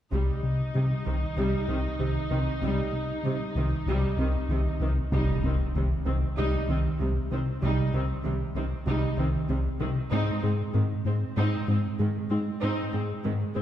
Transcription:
0.12 C2 C3 G3 D#4
0.43 C3
0.75 C3 G3
1.06 C2 C3 D#3
1.37 C2 C3 G3
1.68 C2 C3 D#3 C4
1.99 C2 C3 D#3
2.31 C2 C3 D#3 C4
2.62 C2 C3 G3
2.93 C3
3.23 C3 G3
3.55 C2 C3 D#3
3.86 C2 C3 G3
4.18 C2 C3 D#3 C4
4.49 C2 C3 D#3
4.80 C2 C3 D#3 C4
5.12 C2 C3 G3 D#4, impact
5.44 C2 C3 D#3 C4
5.75 C2 C3 D#3 G3
6.06 C2 C3 D#3 C4
6.37 C2 C3 G3 D#4
6.68 C2 C3 D#3 C4
6.99 C2 C3 G3 C4
7.31 C3 D#3 G3 C4
7.62 C2 C3 G3 D#4
7.94 C2 C3 D#3 C4
8.24 C2 C3 D#3 G3
8.55 C2 C3 D#3 C4
8.86 C2 C3 G3 D#4
9.17 C2 C3 D#3 C4
9.49 C2 C3 G3 C4
9.80 C3 D#3 G3 C4
10.12 G#2 G#3 C4 D#4
10.43 G#2 G#3 C4 G#4
10.74 G#2 D#3 G#3 C4
11.05 G#2 G#3 C4
11.37 G#2 G#3 C4 D#4
11.68 G#2 G#3 C4
11.99 G#2 D#3 G#3 G#4
12.30 G#2 G#3 C4 D#4
12.62 G#2 G#3 C4 D#4
12.93 G#2 G#3 C4 G#4
13.24 G#2 D#3 G#3 C4
13.55 G#2 G#3 C4

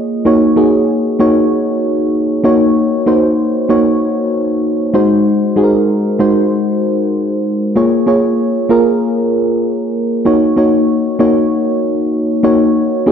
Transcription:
Already playing: A#3 F4 G#4 C#5 D#5
0.25 A#3 D#4 F#4 C#5
0.56 A#3 D#4 F#4 G#4
1.19 A#3 D#4 F#4 C#5
2.44 A#3 D#4 F#4 C#5
3.06 A#3 D#4 F#4 C5
3.69 A#3 D#4 F#4 C#5
4.94 G#3 D#4 F#4 C5
5.56 G#3 D#4 F#4 G#4
5.64 A#4
6.19 G#3 D#4 F#4 C5
7.76 A#3 F4 G#4 C#5
8.06 A#3 F4 G#4 C#5
8.69 A#3 F4 G#4 A#4
10.25 A#3 D#4 F#4 C#5
10.56 A#3 D#4 F#4 C#5
11.19 A#3 D#4 F#4 C#5
12.43 A#3 D#4 F#4 C#5
13.06 A#3 D#4 F#4 G#4

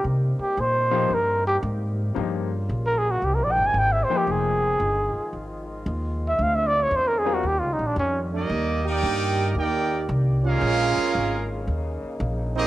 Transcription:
Already playing: G3
0.03 C3 A#3 D#4
0.39 G4, muted upright bass stroke
0.57 A#2 C5
0.91 F3 A#3 D#4 G4
1.10 G2 A#4
1.47 G4
1.63 G#2
2.15 G2 C#3 F3 A#3 D#4 F4 G4
2.69 A#1
2.86 A#4
2.98 G#4
3.11 F#4
3.21 C2 C3 G#3 E4 G4
3.34 A#4
3.40 A#1 D5
3.51 G5
3.57 G1
3.66 G#5
3.74 G#1
3.78 G5
3.92 E5
4.04 C5
4.10 F3 A#3 D#4 G5, muted upright bass stroke
4.17 G4
4.27 F1 D#3 F3 G#3 F4
4.31 G#4
4.80 G1
5.16 muted upright bass stroke
5.33 G#1
5.86 D#2
6.28 E5
6.37 D2 D3 C4
6.42 F5
6.55 E5
6.67 D5
6.82 C#5
6.91 E2
6.96 C5
7.07 A#4
7.18 G#4
7.25 G3 C4 F4 A#4
7.34 F#4
7.41 D#2 D#3 G3 C#4
7.47 G4
7.59 C#2 F4
7.73 D#4
7.79 A#1
7.86 D4
7.96 F2 C#4
8.31 G3 A#3 D#4 D5
8.35 G4 D#5
8.49 D#2 D#3 A#3 G4 D5
8.84 A#3 D#4 G4 A#4 D5 G5
9.03 G2
9.55 D#2 A#3 D#4 G4 A#4 D5 G5
9.59 D#4
10.09 C2
10.43 G#3 C#4 F4 G#4 A#4 F5
10.47 C#4
10.61 A#1 C#3 G#3 A#3 F4
10.97 muted upright bass stroke
11.15 G#1
11.67 D#2 A#3 D#4
12.03 muted upright bass stroke
12.20 A#1
12.54 A#3 C4 D#4 G4 G#4 D#5

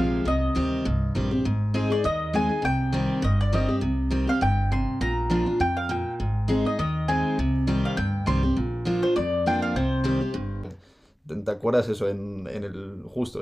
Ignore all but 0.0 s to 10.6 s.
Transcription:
Already playing: A#1 C3 F3 G#3 C4 G4 F5
0.25 C2 C3 D#5
0.55 D2 D#3 G3 C4 G4
0.85 C2 G2
1.15 A#1 D#3 G3 C4 G4
1.31 C4 G4
1.45 G#1 G#2
1.74 G#3 C4 D#4 G#4
1.90 D#4 G#4 D5
2.04 D#2 D#3 D#5
2.33 G#3 C4 D#4 G#4 G#5
2.49 D#4 G#4
2.62 C2 C3 G5
2.92 D#3 G3 C4 G4
3.22 G1 G2 D#5
3.41 D5
3.52 D#3 G3 C4 G4 D#5
3.68 C4 G4
3.81 C2 C3
4.11 D#3 G3 C4 G4
4.27 C4 G4 F5
4.41 G1 G2 G5
4.72 C3 C6
5.00 A#1 A#2 A#5
5.30 F3 A#3 D4 F4
5.46 D4 F4
5.60 F2 G5
5.77 F5
5.89 A#2 G5
6.20 G#1 G#2
6.48 G#3 C4 D#4 G#4
6.65 D#4 G#4 D#5
6.79 D#2 D#3 D#5
7.08 G#3 C4 D#4 G#4 G#5
7.38 C2 C3
7.67 D#3 G3 C4 G4
7.85 F5
7.97 D2 G2 G5
8.26 C2 D#3 G3 C4 G4 C6
8.43 C4 G4
8.56 A#1 A#2
8.85 F3 A#3 D4 F4
9.02 D4 F4 C5
9.16 F2 D5
9.46 F3 A#3 D4 F4 G5
9.62 F5
9.75 C2 C3 C5
10.04 D#3 G3 C4 G4
10.21 C4 G4
10.34 G1 G2

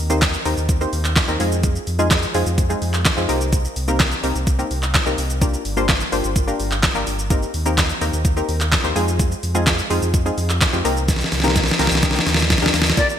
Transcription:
0.00 D#2
0.10 A#3 C4 D#4 G4 C5, shaker
0.22 kick, snare, clap, closed hi-hat, shaker
0.34 shaker
0.45 D#2 A#3 C4 D#4 G4 A#4, open hi-hat, shaker
0.57 D#2, shaker
0.69 kick, closed hi-hat, shaker
0.81 A#3 C4 D#4 G4 C5, shaker
0.93 D#2, open hi-hat, shaker
1.05 clap, shaker
1.16 kick, snare, clap, closed hi-hat, shaker
1.28 D#2 A#3 C4 D#4 G4 A#4, shaker
1.40 F2 G#3 C4 D#4 F4 G#4, open hi-hat, shaker
1.52 shaker
1.63 kick, closed hi-hat, shaker
1.76 shaker
1.87 F2, open hi-hat, shaker
1.99 G#3 C4 D#4 F4 G#4, shaker
2.11 kick, snare, clap, closed hi-hat, shaker
2.23 shaker
2.34 F2 G#3 C4 D#4 F4 G#4, open hi-hat, shaker
2.46 F2, shaker
2.58 kick, closed hi-hat, shaker
2.70 G#3 C4 D#4 F4 G#4, shaker
2.82 F2, open hi-hat, shaker
2.94 clap, shaker
3.05 kick, snare, clap, closed hi-hat, shaker
3.17 F2 G#3 C4 D#4 F4 G#4, shaker
3.29 C2 A#3 C4 D#4 G4 A#4, open hi-hat, shaker
3.41 shaker
3.53 kick, closed hi-hat, shaker
3.65 shaker
3.76 C2, open hi-hat, shaker
3.88 A#3 C4 D#4 G4 A#4, shaker
4.00 kick, snare, clap, closed hi-hat, shaker
4.12 shaker
4.23 C2 A#3 C4 D#4 G4 A#4, open hi-hat, shaker
4.35 C2, shaker
4.47 kick, closed hi-hat, shaker
4.59 A#3 C4 D#4 G4 A#4, shaker
4.71 C2, open hi-hat, shaker
4.83 clap, shaker
4.94 kick, snare, clap, closed hi-hat, shaker
5.06 C2 A#3 C4 D#4 G4 A#4, shaker
5.18 C2, open hi-hat, shaker
5.30 shaker
5.41 A#3 D4 F4 G4 A#4, kick, closed hi-hat, shaker
5.54 shaker
5.65 G1, open hi-hat, shaker
5.77 A#3 D4 F4 G4 C5, shaker
5.89 kick, snare, clap, closed hi-hat, shaker
6.00 shaker
6.12 G1 A#3 D4 F4 G4 C5, open hi-hat, shaker
6.24 G1, shaker
6.36 kick, closed hi-hat, shaker
6.47 A#3 D4 F4 G4 A#4, shaker
6.60 G1, open hi-hat, shaker
6.71 clap, shaker
6.83 kick, snare, clap, closed hi-hat, shaker
6.95 G1 A#3 D4 F4 G4 A#4, shaker
7.07 G1, open hi-hat, shaker
7.19 shaker
7.30 A#3 C4 D#4 G4 A#4, kick, closed hi-hat, shaker
7.43 shaker
7.54 D#2, open hi-hat, shaker
7.66 A#3 C4 D#4 G4 A#4, shaker
7.78 kick, snare, clap, closed hi-hat, shaker
7.90 shaker
8.01 D#2 A#3 C4 D#4 G4 A#4, open hi-hat, shaker
8.13 D#2, shaker
8.25 kick, closed hi-hat, shaker
8.37 A#3 C4 D#4 G4 A#4, shaker
8.49 D#2, open hi-hat, shaker
8.61 clap, shaker
8.72 kick, snare, clap, closed hi-hat, shaker
8.84 D#2 A#3 C4 D#4 G4 C5, shaker
8.95 F2 G#3 C4 D#4 F4 G#4, open hi-hat, shaker
9.08 shaker
9.20 kick, closed hi-hat, shaker
9.32 shaker
9.43 F2, open hi-hat, shaker
9.55 G#3 C4 D#4 F4 G#4, shaker
9.67 kick, snare, clap, closed hi-hat, shaker
9.79 shaker
9.90 F2 G#3 C4 D#4 F4 G#4, open hi-hat, shaker
10.02 F2, shaker
10.14 kick, closed hi-hat, shaker
10.25 G#3 C4 D#4 F4 G#4, shaker
10.38 F2, open hi-hat, shaker
10.50 clap, shaker
10.61 kick, snare, clap, closed hi-hat, shaker
10.73 F2 G#3 C4 D#4 F4 G4, shaker
10.85 C2 A#3 C4 D#4 G4 A#4, open hi-hat, shaker
10.97 shaker
11.08 kick, snare, closed hi-hat, shaker
11.16 snare
11.20 snare, shaker
11.32 C2, snare, open hi-hat, shaker
11.40 A#3 C4 D#4 G4, snare, shaker
11.44 A#4, snare
11.56 kick, snare, closed hi-hat, shaker
11.64 snare, shaker
11.71 snare
11.79 C2 A#3 C4 D#4 G4 A#4, snare, open hi-hat, shaker
11.87 snare, shaker
11.91 C2, snare
12.03 A#3 D4 D#4 G4 A#4, kick, snare, closed hi-hat, shaker
12.11 A#3 D4 D#4, snare
12.15 G4 A#4, snare, shaker
12.27 D#2, snare, open hi-hat, shaker
12.34 snare
12.39 snare, shaker
12.50 kick, snare, closed hi-hat, shaker
12.58 A#3 D4, snare, shaker
12.62 D#2 D#4 G4 A#4, snare
12.74 D#2, snare, open hi-hat, shaker
12.82 snare
12.86 snare, shaker
12.97 A#3 D4 F4 G4 A#4 D5, kick, closed hi-hat, shaker
13.09 shaker

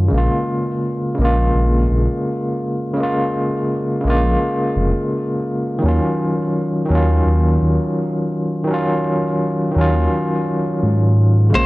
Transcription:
Already playing: D#3 F#3 C#4 F4
0.08 C#3 G#3
0.12 A#1 A#3
0.18 F4
1.15 C#3 G#3
1.19 A#1 A#3
1.25 F4
1.55 A#1
1.91 A#1
2.93 C#3 G#3
3.00 A#3 F4
4.00 C#3 G#3
4.05 A#1 A#3
4.10 F4
4.76 F1
5.78 D#3 F#3
5.84 D#2 C#4
5.88 F4
6.85 D#3 F#3
6.90 D#2 C#4
6.95 F4
7.26 D#2
7.62 D#2
8.64 D#3 F#3
8.70 C#4 F4
9.71 D#3 F#3
9.76 D#2 C#4
9.81 F4
10.83 G#2
11.50 C#3 G#3
11.54 A#1 A#3 C5
11.59 F4

